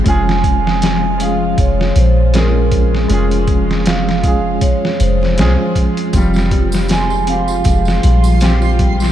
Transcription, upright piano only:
X:1
M:4/4
L:1/8
Q:"Swing 16ths" 1/4=79
K:Dblyd
V:1 name="Upright piano"
[A,DFA]3 [A,DFA]3 [A,DFA]2 | [A,DFA]3 [A,DFA]3 [A,DFA]2 | [G,CF]3 [CFG]3 [CFG]2 |]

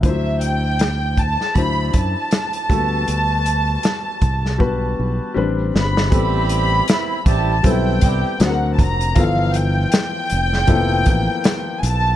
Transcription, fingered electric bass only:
X:1
M:4/4
L:1/16
Q:"Swing 16ths" 1/4=79
K:Ador
V:1 name="Fingered electric bass" clef=bass
D,,6- D,, z D,,2 F,, z3 D,,2 | D,,4 z2 C,,2 B,,,2 B,,, z A,,,2 G,,,2 | A,,,4 z2 A,,,2 B,,,2 C,, z D,,2 ^E,,,2 | G,,,4 z2 =F,,,2 F,,,2 A,,, z3 B,,,2 |]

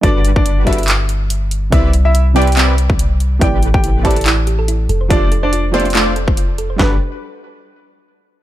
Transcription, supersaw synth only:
X:1
M:4/4
L:1/16
Q:"Swing 16ths" 1/4=142
K:G
V:1 name="Supersaw synth"
[G,DFBd]6 [G,DFBd] z8 z | [G,CEBd]2 z4 [G,CEBd] z [G,CEBd]2 z6 | [A,CGBd]6 [A,CGBd] z8 z | [A,D=Fcd]2 z4 [A,DFcd] z [A,DFcd]2 z6 |
[G,DFBd]2 z12 z2 |]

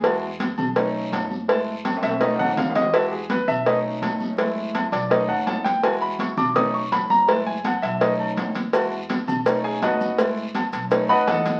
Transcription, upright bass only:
X:1
M:4/4
L:1/8
Q:1/4=166
K:Bmix
V:1 name="Upright bass" clef=bass
E,,3 B,,,3 F,,,2- | F,,,3 B,,,3 E,,2- | E,,3 B,,,3 F,,,2- | F,,,3 B,,,2 D,, E,,2- |
E,,3 B,,,3 F,,,2- | F,,,3 B,,,3 E,,2- | E,,3 B,,,3 F,,,2- | F,,,3 B,,,2 D,, E,,2 |]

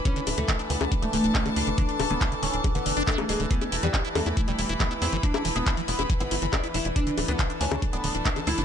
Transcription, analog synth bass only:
X:1
M:4/4
L:1/16
Q:1/4=139
K:Ddor
V:1 name="Analog synth bass" clef=bass
z2 D,,, D,, z2 D,, D,, z D,,, D,,, D,,, z2 D,, ^F,,, | z2 D,,, D,,, z2 D,,, D,,, z ^F,,, F,,, F,,, z2 D,,, D,,, | z2 E,,, E,, z2 E,, E,, z E,,, E,,, E,,, z2 E,, G,,, | z2 E,,, E,,, z2 E,,, E,,, z G,,, G,,, G,,, z2 E,,, E,,, |
z2 D,,, D,, z2 D,, D,, z D,,, D,,, D,,, z2 D,, ^F,,, |]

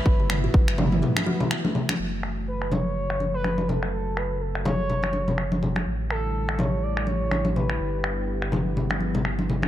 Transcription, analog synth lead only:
X:1
M:4/4
L:1/16
Q:"Swing 16ths" 1/4=124
K:F#phr
V:1 name="Analog synth lead"
B6 z8 z2 | z4 B2 c4- c B3 A2 | A2 B2 A2 c8 z2 | z2 A4 c2 d2 c4 B2- |
B6 z8 z2 |]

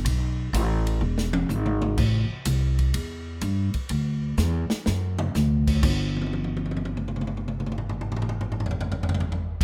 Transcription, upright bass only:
X:1
M:4/4
L:1/8
Q:"Swing" 1/4=125
K:Ador
V:1 name="Upright bass" clef=bass
B,,,2 A,,,2 E,,,2 ^G,,,2 | A,,, z C,,2 E,,2 G,, z | D,,2 E,, z F,,2 D,,2 | G,,,8- |
G,,,8 |]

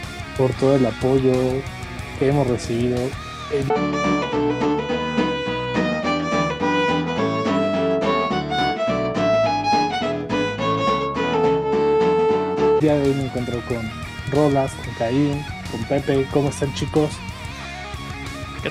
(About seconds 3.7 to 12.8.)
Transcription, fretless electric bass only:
X:1
M:4/4
L:1/8
Q:"Swing" 1/4=211
K:D
V:1 name="Fretless electric bass" clef=bass
D,,2 C,,2 B,,,2 D,,2 | ^D,,2 C,,2 B,,,2 D,,2 | E,,2 D,,2 F,,2 E,,2 | A,,2 G,,2 F,,2 E,,2 |
D,,2 C,, z B,,,2 A,,,2 | ^G,,,2 F,,,2 E,,,2 G,,,2 | A,,,2 C,,2 E,,2 C,,2 | D,,2 E,,2 F,,2 D,,2 |]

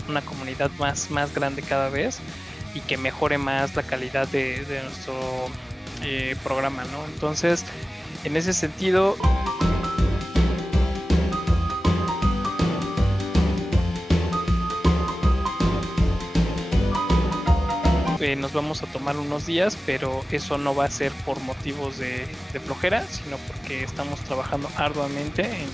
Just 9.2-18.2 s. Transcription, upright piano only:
X:1
M:4/4
L:1/8
Q:"Swing" 1/4=160
K:C
V:1 name="Upright piano"
[gc'] [_bd'] [c'e'] e'4- e'- | e' z2 _e' z e' c' _b | _e' d'6 z | z3 _e' z e' c' c' |
_e' c'6 z | z [bd'_e'] [be'] [be'] [f_b] [fb] [=efb] [gc'] |]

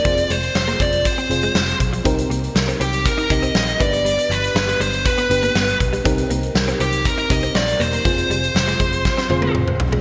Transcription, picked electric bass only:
X:1
M:4/4
L:1/16
Q:1/4=120
K:Cm
V:1 name="Picked electric bass" clef=bass
F,,,2 F,,,2 F,,,2 F,,,3 z F,,,2 F,,,2 =B,,,2 | C,,2 C,,2 C,,2 C,,3 z C,,2 B,,,2 G,,,2- | G,,,2 G,,,2 G,,,2 G,,,3 z G,,,2 G,,,2 =B,,,2 | C,,2 C,,2 C,,2 C,,3 z C,,2 B,,,2 =E,,,2 |
F,,,2 F,,,2 F,,,2 F,,,3 z F,,,2 F,,,2 =B,,,2 |]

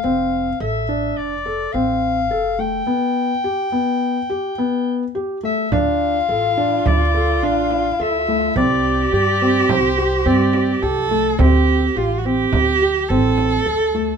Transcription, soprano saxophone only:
X:1
M:5/4
L:1/8
Q:1/4=106
K:Ddor
V:1 name="Soprano saxophone"
f2 e2 d2 f3 g- | g8 z e | f4 d2 f2 e2 | d2 d2 c2 d2 z2 |
z8 z2 |]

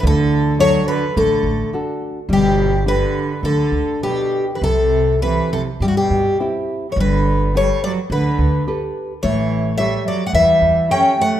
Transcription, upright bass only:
X:1
M:4/4
L:1/8
Q:1/4=106
K:Glyd
V:1 name="Upright bass" clef=bass
D,,4 A,,, A,,, z2 | G,,,4 D,, D,, z2 | =C,,4 G,, G,, z2 | G,,,4 D,, D,, z2 |
A,,,4 E,, E,, z2 |]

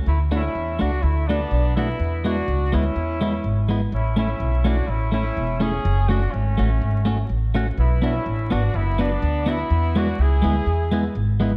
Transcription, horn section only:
X:1
M:4/4
L:1/8
Q:"Swing" 1/4=124
K:Emix
V:1 name="Horn section"
[A,E] [CE]2 [DF] [A,E] [B,D]2 [B,E]- | [B,E] [DF]2 [CE]4 z | [CE] [CE]2 [DF] [CE] [CE]2 [CG]- | [CG] [DF] [A,C]4 z2 |
[B,E] [CE]2 [DF] [B,E] [B,D]2 [B,E]- | [B,E] [DF] [EG]4 z2 |]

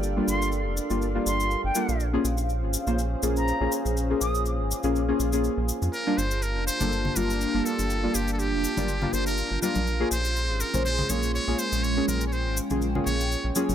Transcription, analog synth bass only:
X:1
M:4/4
L:1/16
Q:"Swing 16ths" 1/4=122
K:Bb
V:1 name="Analog synth bass" clef=bass
G,,, z G,,,3 F,,, z G,,,2 z G,,,2 z G,,, z B,,,- | B,,, z B,,,3 _A,,, z B,,,2 z B,,,2 z B,,, z B,,,- | B,,, z B,,,3 _A,,, z B,,,2 z B,,,2 z B,,, z F,, | z2 G,,,3 F,,, z G,,,2 z G,,,2 z G,,, z G,,,- |
G,,, z G,,,3 F,,, z G,,,2 z G,,,2 z G,,, z B,,,- | B,,, z B,,,3 _A,,, z B,,,2 z B,,,2 z B,,, z B,,,- | B,,, z B,,,3 _A,,, z B,,,2 z B,,,2 z B,,, z G,,, |]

